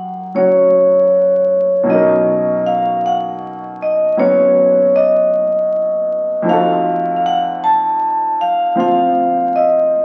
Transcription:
Already playing: F#2 F#3 E4 G4 A#4 F#5
0.35 F#3 C#4 F#4 C#5
1.83 B2 F#3
1.88 C#4 D#4 D#5
1.94 A#4
2.66 F5
3.06 F#5
3.82 D#5
4.17 F#3 B3 C#4 F#4 C#5
4.96 D#5
6.42 F2 F3
6.47 D#4 F#4 F5
6.53 A4
7.16 F5
7.26 F#5
7.64 A5
8.41 F5
8.75 F3 C4 F4
8.80 F5
9.56 D#5

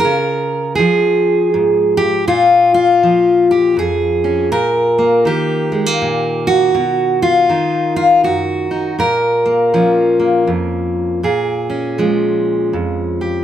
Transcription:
0.00 A#4
0.05 C#3
0.75 F3 G#4
1.54 G#2
1.97 G4
2.27 A#2 F4
2.74 F4
3.03 F3
3.51 G4
3.77 F2 G#4
4.24 C#4
4.52 A#2 A#4
4.98 A#3
5.25 D#3 G4
5.72 G#3
5.86 A#3
6.02 A#2
6.47 F#4
6.75 B2
7.22 F4
7.49 D#3 D#4
7.96 F4
8.24 F#2 F#4
8.71 D#4
8.99 A#2 A#4
9.46 A#3
9.74 F3 C#4
10.20 A#3
10.47 F2
11.23 A#2 G#4
11.70 C#4
11.98 F3 G#3
12.73 F2
13.21 G4

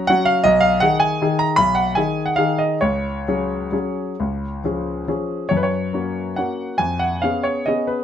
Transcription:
0.07 F#3 C#4 F#4 F#5
0.25 F5
0.44 B1 D#5
0.61 F5
0.80 D#3 D#4 G#4 F#5
1.00 G#5
1.21 D#3 D#4 G#4
1.39 A#5
1.56 B1 B5
1.75 F#5
1.95 D#3 D#4 G#4 G#5
2.26 F#5
2.36 D#3 D#4 G#4 F5
2.58 D#5
2.81 C#2 C#5
3.28 F#3 C#4 G#4
3.72 F#3 C#4 G#4
4.20 C#2
4.64 F3 C#4 G#4
5.08 F3 C#4 G#4
5.49 F#2 C#5
5.57 B4
5.63 C#5
5.93 A#3 C#4 F#4
6.36 A#3 C#4 F#4 F#5
6.78 F2 G#5
6.99 F#5
7.22 B3 C#4 G#4 F5
7.43 C#5
7.66 B3 C#4 G#4 D#5
7.87 B4

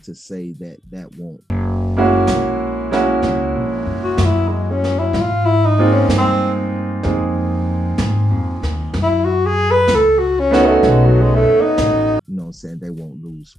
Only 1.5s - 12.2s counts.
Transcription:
Already playing: F#1
1.97 G#3 A#3 C#4 E4 F#4
2.27 A#1, snare, hi-hat pedal
2.91 G#3 A#3 C#4 E4 F#4, snare
3.22 C#2, brush sweep, snare
3.55 A#1
3.86 F#1
4.03 F#4
4.17 F#2, snare, hi-hat pedal
4.25 E4
4.48 G#3
4.71 C#4
4.84 snare
4.98 E4
5.13 G#2, brush sweep, snare
5.20 F4
5.45 E4
5.65 D#4
5.78 G#3 A#3 C4 D#4 F4
5.93 C#4
6.08 G2, snare, hi-hat pedal
6.17 C4
7.03 F2 G#3 A#3 C4 D#4 G#4, brush sweep, snare
7.98 G#2, snare, hi-hat pedal
8.31 F2
8.62 D#2, snare
8.94 F#2, brush sweep, snare
9.03 E4
9.25 F#4
9.46 G#4
9.71 B4
9.88 C#2, snare, hi-hat pedal
9.95 A4
10.18 F#4
10.39 C#4
10.51 A3 B3 C#4 D#4 F#4, snare
10.66 A3
10.83 B1, brush sweep, snare
10.89 G#3
11.06 F#3
11.22 G#3
11.35 A3
11.48 muted upright bass stroke
11.61 D#4
11.78 A1, snare, hi-hat pedal

